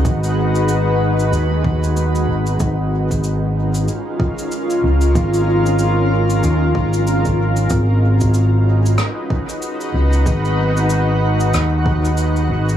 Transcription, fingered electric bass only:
X:1
M:4/4
L:1/8
Q:"Swing 16ths" 1/4=94
K:G#dor
V:1 name="Fingered electric bass" clef=bass
G,,,4 D,,3 G,,, | G,,,4 z3 C,, | G,,,4 D,, G,,,3 | G,,,4 z3 C,, |
G,,,4 D,,3 G,,, |]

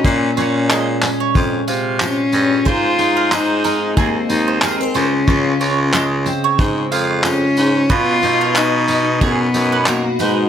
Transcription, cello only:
X:1
M:4/4
L:1/8
Q:"Swing 16ths" 1/4=92
K:Dblyd
V:1 name="Cello"
D2 z4 D2 | F2 E2 B,2 C D- | D2 z4 D2 | F2 ^D2 =B,2 ^A, _A, |]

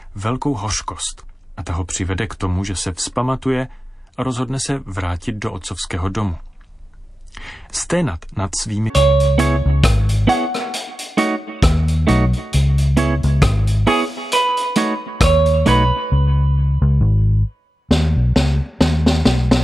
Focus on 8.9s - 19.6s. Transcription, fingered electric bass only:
X:1
M:4/4
L:1/16
Q:"Swing 16ths" 1/4=67
K:C#m
V:1 name="Fingered electric bass" clef=bass
C,,3 C,, G,,,2 z6 D,,2 B,,, z | C,,3 C,, G,,,2 z6 D,,2 B,,, z | C,,3 C,, G,,,2 z2 D,, B,,, C,, z D,,2 B,,,2 |]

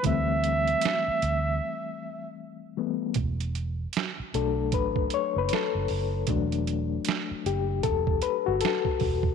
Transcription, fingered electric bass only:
X:1
M:4/4
L:1/16
Q:"Swing 16ths" 1/4=77
K:Em
V:1 name="Fingered electric bass" clef=bass
D,,4 z2 D,,2 z8 | E,,,4 z2 B,,,2 A,,,2 z F,,, z F,,, F,,,2 | E,,,4 z2 F,,,2 E,,,2 z G,,, z2 E,,,2 |]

